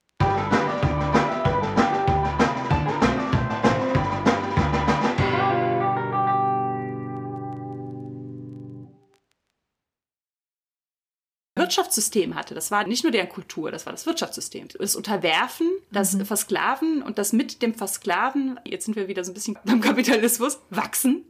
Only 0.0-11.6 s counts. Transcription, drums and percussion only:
0, 0, Header, 1, 2, 480
1, 0, Start_track
1, 0, Key_signature, 1, "major"
1, 0, Tempo, 311203
1, 318, Time_signature, 4, 2, 24, 8
1, 7998, Tempo, 308008
1, 17942, End_track
2, 0, Start_track
2, 0, Title_t, "Drums"
2, 315, Note_on_c, 9, 36, 107
2, 318, Note_on_c, 9, 38, 34
2, 438, Note_off_c, 9, 38, 0
2, 438, Note_on_c, 9, 38, 32
2, 469, Note_off_c, 9, 36, 0
2, 559, Note_off_c, 9, 38, 0
2, 559, Note_on_c, 9, 38, 36
2, 714, Note_off_c, 9, 38, 0
2, 804, Note_on_c, 9, 38, 102
2, 804, Note_on_c, 9, 44, 81
2, 958, Note_off_c, 9, 38, 0
2, 958, Note_off_c, 9, 44, 0
2, 1046, Note_on_c, 9, 38, 38
2, 1171, Note_off_c, 9, 38, 0
2, 1171, Note_on_c, 9, 38, 33
2, 1275, Note_on_c, 9, 36, 105
2, 1287, Note_off_c, 9, 38, 0
2, 1287, Note_on_c, 9, 38, 34
2, 1429, Note_off_c, 9, 36, 0
2, 1441, Note_off_c, 9, 38, 0
2, 1533, Note_on_c, 9, 38, 36
2, 1688, Note_off_c, 9, 38, 0
2, 1762, Note_on_c, 9, 38, 112
2, 1762, Note_on_c, 9, 44, 85
2, 1916, Note_off_c, 9, 38, 0
2, 1916, Note_off_c, 9, 44, 0
2, 2008, Note_on_c, 9, 38, 36
2, 2163, Note_off_c, 9, 38, 0
2, 2239, Note_on_c, 9, 36, 108
2, 2245, Note_on_c, 9, 38, 33
2, 2393, Note_off_c, 9, 36, 0
2, 2399, Note_off_c, 9, 38, 0
2, 2497, Note_on_c, 9, 38, 37
2, 2651, Note_off_c, 9, 38, 0
2, 2733, Note_on_c, 9, 38, 120
2, 2733, Note_on_c, 9, 44, 86
2, 2887, Note_off_c, 9, 38, 0
2, 2887, Note_off_c, 9, 44, 0
2, 2973, Note_on_c, 9, 38, 37
2, 3127, Note_off_c, 9, 38, 0
2, 3201, Note_on_c, 9, 36, 104
2, 3204, Note_on_c, 9, 38, 34
2, 3355, Note_off_c, 9, 36, 0
2, 3358, Note_off_c, 9, 38, 0
2, 3450, Note_on_c, 9, 38, 36
2, 3604, Note_off_c, 9, 38, 0
2, 3693, Note_on_c, 9, 38, 113
2, 3693, Note_on_c, 9, 44, 84
2, 3847, Note_off_c, 9, 38, 0
2, 3847, Note_off_c, 9, 44, 0
2, 3941, Note_on_c, 9, 38, 37
2, 4062, Note_off_c, 9, 38, 0
2, 4062, Note_on_c, 9, 38, 34
2, 4175, Note_on_c, 9, 36, 109
2, 4193, Note_off_c, 9, 38, 0
2, 4193, Note_on_c, 9, 38, 34
2, 4329, Note_off_c, 9, 36, 0
2, 4348, Note_off_c, 9, 38, 0
2, 4434, Note_on_c, 9, 38, 40
2, 4588, Note_off_c, 9, 38, 0
2, 4652, Note_on_c, 9, 38, 116
2, 4652, Note_on_c, 9, 44, 83
2, 4806, Note_off_c, 9, 38, 0
2, 4806, Note_off_c, 9, 44, 0
2, 4911, Note_on_c, 9, 38, 39
2, 5022, Note_off_c, 9, 38, 0
2, 5022, Note_on_c, 9, 38, 32
2, 5135, Note_on_c, 9, 36, 118
2, 5141, Note_off_c, 9, 38, 0
2, 5141, Note_on_c, 9, 38, 37
2, 5289, Note_off_c, 9, 36, 0
2, 5295, Note_off_c, 9, 38, 0
2, 5389, Note_on_c, 9, 38, 35
2, 5543, Note_off_c, 9, 38, 0
2, 5615, Note_on_c, 9, 38, 111
2, 5615, Note_on_c, 9, 44, 90
2, 5769, Note_off_c, 9, 38, 0
2, 5769, Note_off_c, 9, 44, 0
2, 5858, Note_on_c, 9, 38, 35
2, 5975, Note_off_c, 9, 38, 0
2, 5975, Note_on_c, 9, 38, 34
2, 6088, Note_off_c, 9, 38, 0
2, 6088, Note_on_c, 9, 38, 33
2, 6089, Note_on_c, 9, 36, 113
2, 6210, Note_off_c, 9, 38, 0
2, 6210, Note_on_c, 9, 38, 32
2, 6243, Note_off_c, 9, 36, 0
2, 6327, Note_off_c, 9, 38, 0
2, 6327, Note_on_c, 9, 38, 36
2, 6481, Note_off_c, 9, 38, 0
2, 6567, Note_on_c, 9, 38, 113
2, 6567, Note_on_c, 9, 44, 87
2, 6721, Note_off_c, 9, 38, 0
2, 6721, Note_off_c, 9, 44, 0
2, 6812, Note_on_c, 9, 38, 38
2, 6933, Note_off_c, 9, 38, 0
2, 6933, Note_on_c, 9, 38, 33
2, 7047, Note_on_c, 9, 36, 119
2, 7056, Note_off_c, 9, 38, 0
2, 7056, Note_on_c, 9, 38, 65
2, 7201, Note_off_c, 9, 36, 0
2, 7210, Note_off_c, 9, 38, 0
2, 7291, Note_on_c, 9, 38, 65
2, 7445, Note_off_c, 9, 38, 0
2, 7519, Note_on_c, 9, 38, 91
2, 7519, Note_on_c, 9, 44, 87
2, 7673, Note_off_c, 9, 38, 0
2, 7673, Note_off_c, 9, 44, 0
2, 7758, Note_on_c, 9, 38, 89
2, 7913, Note_off_c, 9, 38, 0
2, 7985, Note_on_c, 9, 49, 83
2, 7993, Note_on_c, 9, 36, 102
2, 8141, Note_off_c, 9, 49, 0
2, 8149, Note_off_c, 9, 36, 0
2, 17942, End_track
0, 0, End_of_file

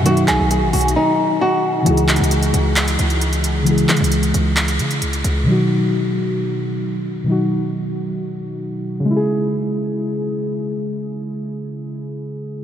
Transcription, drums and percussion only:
0, 0, Header, 1, 2, 480
1, 0, Start_track
1, 0, Key_signature, 4, "minor"
1, 0, Tempo, 451128
1, 60, Time_signature, 4, 2, 24, 8
1, 13439, End_track
2, 0, Start_track
2, 0, Title_t, "Drums"
2, 60, Note_on_c, 9, 42, 77
2, 166, Note_off_c, 9, 42, 0
2, 180, Note_on_c, 9, 42, 54
2, 287, Note_off_c, 9, 42, 0
2, 300, Note_on_c, 9, 39, 94
2, 300, Note_on_c, 9, 42, 76
2, 406, Note_off_c, 9, 39, 0
2, 406, Note_off_c, 9, 42, 0
2, 540, Note_on_c, 9, 42, 93
2, 646, Note_off_c, 9, 42, 0
2, 780, Note_on_c, 9, 42, 45
2, 780, Note_on_c, 9, 46, 83
2, 860, Note_off_c, 9, 42, 0
2, 860, Note_on_c, 9, 42, 61
2, 886, Note_off_c, 9, 46, 0
2, 940, Note_off_c, 9, 42, 0
2, 940, Note_on_c, 9, 42, 76
2, 1046, Note_off_c, 9, 42, 0
2, 1981, Note_on_c, 9, 42, 79
2, 2087, Note_off_c, 9, 42, 0
2, 2100, Note_on_c, 9, 42, 55
2, 2207, Note_off_c, 9, 42, 0
2, 2220, Note_on_c, 9, 39, 95
2, 2220, Note_on_c, 9, 42, 45
2, 2300, Note_off_c, 9, 42, 0
2, 2300, Note_on_c, 9, 42, 60
2, 2326, Note_off_c, 9, 39, 0
2, 2380, Note_off_c, 9, 42, 0
2, 2380, Note_on_c, 9, 42, 74
2, 2460, Note_off_c, 9, 42, 0
2, 2460, Note_on_c, 9, 42, 89
2, 2566, Note_off_c, 9, 42, 0
2, 2580, Note_on_c, 9, 42, 63
2, 2687, Note_off_c, 9, 42, 0
2, 2701, Note_on_c, 9, 42, 80
2, 2807, Note_off_c, 9, 42, 0
2, 2940, Note_on_c, 9, 42, 81
2, 2941, Note_on_c, 9, 39, 106
2, 3047, Note_off_c, 9, 39, 0
2, 3047, Note_off_c, 9, 42, 0
2, 3060, Note_on_c, 9, 42, 67
2, 3167, Note_off_c, 9, 42, 0
2, 3180, Note_on_c, 9, 42, 64
2, 3286, Note_off_c, 9, 42, 0
2, 3300, Note_on_c, 9, 42, 52
2, 3406, Note_off_c, 9, 42, 0
2, 3420, Note_on_c, 9, 42, 79
2, 3526, Note_off_c, 9, 42, 0
2, 3540, Note_on_c, 9, 42, 58
2, 3646, Note_off_c, 9, 42, 0
2, 3659, Note_on_c, 9, 42, 85
2, 3766, Note_off_c, 9, 42, 0
2, 3899, Note_on_c, 9, 42, 77
2, 4006, Note_off_c, 9, 42, 0
2, 4019, Note_on_c, 9, 42, 53
2, 4126, Note_off_c, 9, 42, 0
2, 4139, Note_on_c, 9, 39, 92
2, 4139, Note_on_c, 9, 42, 44
2, 4219, Note_off_c, 9, 42, 0
2, 4219, Note_on_c, 9, 42, 57
2, 4245, Note_off_c, 9, 39, 0
2, 4299, Note_off_c, 9, 42, 0
2, 4299, Note_on_c, 9, 42, 73
2, 4380, Note_off_c, 9, 42, 0
2, 4380, Note_on_c, 9, 42, 90
2, 4486, Note_off_c, 9, 42, 0
2, 4500, Note_on_c, 9, 42, 61
2, 4606, Note_off_c, 9, 42, 0
2, 4620, Note_on_c, 9, 42, 80
2, 4726, Note_off_c, 9, 42, 0
2, 4860, Note_on_c, 9, 39, 104
2, 4860, Note_on_c, 9, 42, 80
2, 4966, Note_off_c, 9, 42, 0
2, 4967, Note_off_c, 9, 39, 0
2, 4980, Note_on_c, 9, 42, 65
2, 5086, Note_off_c, 9, 42, 0
2, 5100, Note_on_c, 9, 42, 64
2, 5206, Note_off_c, 9, 42, 0
2, 5220, Note_on_c, 9, 42, 51
2, 5326, Note_off_c, 9, 42, 0
2, 5340, Note_on_c, 9, 42, 81
2, 5446, Note_off_c, 9, 42, 0
2, 5460, Note_on_c, 9, 42, 58
2, 5566, Note_off_c, 9, 42, 0
2, 5580, Note_on_c, 9, 42, 85
2, 5686, Note_off_c, 9, 42, 0
2, 13439, End_track
0, 0, End_of_file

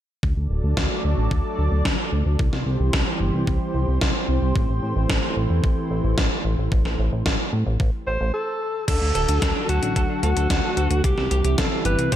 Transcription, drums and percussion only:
0, 0, Header, 1, 2, 480
1, 0, Start_track
1, 0, Tempo, 540541
1, 206, Time_signature, 4, 2, 24, 8
1, 10796, End_track
2, 0, Start_track
2, 0, Title_t, "Drums"
2, 205, Note_on_c, 9, 36, 108
2, 294, Note_off_c, 9, 36, 0
2, 684, Note_on_c, 9, 38, 106
2, 685, Note_on_c, 9, 36, 107
2, 773, Note_off_c, 9, 38, 0
2, 774, Note_off_c, 9, 36, 0
2, 1165, Note_on_c, 9, 36, 103
2, 1254, Note_off_c, 9, 36, 0
2, 1645, Note_on_c, 9, 36, 108
2, 1645, Note_on_c, 9, 38, 109
2, 1734, Note_off_c, 9, 36, 0
2, 1734, Note_off_c, 9, 38, 0
2, 2125, Note_on_c, 9, 36, 112
2, 2214, Note_off_c, 9, 36, 0
2, 2245, Note_on_c, 9, 38, 35
2, 2334, Note_off_c, 9, 38, 0
2, 2604, Note_on_c, 9, 38, 111
2, 2605, Note_on_c, 9, 36, 114
2, 2693, Note_off_c, 9, 36, 0
2, 2693, Note_off_c, 9, 38, 0
2, 3085, Note_on_c, 9, 36, 107
2, 3174, Note_off_c, 9, 36, 0
2, 3565, Note_on_c, 9, 36, 114
2, 3565, Note_on_c, 9, 38, 109
2, 3653, Note_off_c, 9, 38, 0
2, 3654, Note_off_c, 9, 36, 0
2, 4045, Note_on_c, 9, 36, 117
2, 4134, Note_off_c, 9, 36, 0
2, 4525, Note_on_c, 9, 36, 116
2, 4525, Note_on_c, 9, 38, 113
2, 4614, Note_off_c, 9, 36, 0
2, 4614, Note_off_c, 9, 38, 0
2, 5005, Note_on_c, 9, 36, 112
2, 5094, Note_off_c, 9, 36, 0
2, 5485, Note_on_c, 9, 36, 119
2, 5485, Note_on_c, 9, 38, 113
2, 5574, Note_off_c, 9, 36, 0
2, 5574, Note_off_c, 9, 38, 0
2, 5965, Note_on_c, 9, 36, 112
2, 6054, Note_off_c, 9, 36, 0
2, 6085, Note_on_c, 9, 38, 36
2, 6174, Note_off_c, 9, 38, 0
2, 6445, Note_on_c, 9, 36, 115
2, 6445, Note_on_c, 9, 38, 113
2, 6534, Note_off_c, 9, 36, 0
2, 6534, Note_off_c, 9, 38, 0
2, 6925, Note_on_c, 9, 36, 109
2, 7014, Note_off_c, 9, 36, 0
2, 7885, Note_on_c, 9, 36, 110
2, 7886, Note_on_c, 9, 42, 93
2, 7886, Note_on_c, 9, 49, 92
2, 7974, Note_off_c, 9, 36, 0
2, 7975, Note_off_c, 9, 42, 0
2, 7975, Note_off_c, 9, 49, 0
2, 8126, Note_on_c, 9, 42, 65
2, 8215, Note_off_c, 9, 42, 0
2, 8246, Note_on_c, 9, 42, 69
2, 8335, Note_off_c, 9, 42, 0
2, 8365, Note_on_c, 9, 36, 119
2, 8366, Note_on_c, 9, 38, 110
2, 8366, Note_on_c, 9, 42, 92
2, 8454, Note_off_c, 9, 36, 0
2, 8455, Note_off_c, 9, 38, 0
2, 8455, Note_off_c, 9, 42, 0
2, 8606, Note_on_c, 9, 42, 64
2, 8695, Note_off_c, 9, 42, 0
2, 8725, Note_on_c, 9, 42, 66
2, 8814, Note_off_c, 9, 42, 0
2, 8845, Note_on_c, 9, 36, 108
2, 8846, Note_on_c, 9, 42, 86
2, 8934, Note_off_c, 9, 36, 0
2, 8934, Note_off_c, 9, 42, 0
2, 9085, Note_on_c, 9, 42, 65
2, 9174, Note_off_c, 9, 42, 0
2, 9205, Note_on_c, 9, 42, 66
2, 9294, Note_off_c, 9, 42, 0
2, 9325, Note_on_c, 9, 36, 113
2, 9325, Note_on_c, 9, 38, 111
2, 9325, Note_on_c, 9, 42, 91
2, 9414, Note_off_c, 9, 36, 0
2, 9414, Note_off_c, 9, 38, 0
2, 9414, Note_off_c, 9, 42, 0
2, 9565, Note_on_c, 9, 42, 69
2, 9653, Note_off_c, 9, 42, 0
2, 9684, Note_on_c, 9, 42, 71
2, 9773, Note_off_c, 9, 42, 0
2, 9804, Note_on_c, 9, 42, 95
2, 9805, Note_on_c, 9, 36, 121
2, 9893, Note_off_c, 9, 42, 0
2, 9894, Note_off_c, 9, 36, 0
2, 9924, Note_on_c, 9, 38, 36
2, 10013, Note_off_c, 9, 38, 0
2, 10044, Note_on_c, 9, 42, 68
2, 10133, Note_off_c, 9, 42, 0
2, 10163, Note_on_c, 9, 42, 70
2, 10252, Note_off_c, 9, 42, 0
2, 10283, Note_on_c, 9, 38, 117
2, 10283, Note_on_c, 9, 42, 88
2, 10285, Note_on_c, 9, 36, 116
2, 10372, Note_off_c, 9, 38, 0
2, 10372, Note_off_c, 9, 42, 0
2, 10374, Note_off_c, 9, 36, 0
2, 10523, Note_on_c, 9, 42, 67
2, 10612, Note_off_c, 9, 42, 0
2, 10644, Note_on_c, 9, 42, 65
2, 10733, Note_off_c, 9, 42, 0
2, 10763, Note_on_c, 9, 42, 90
2, 10765, Note_on_c, 9, 36, 119
2, 10796, Note_off_c, 9, 36, 0
2, 10796, Note_off_c, 9, 42, 0
2, 10796, End_track
0, 0, End_of_file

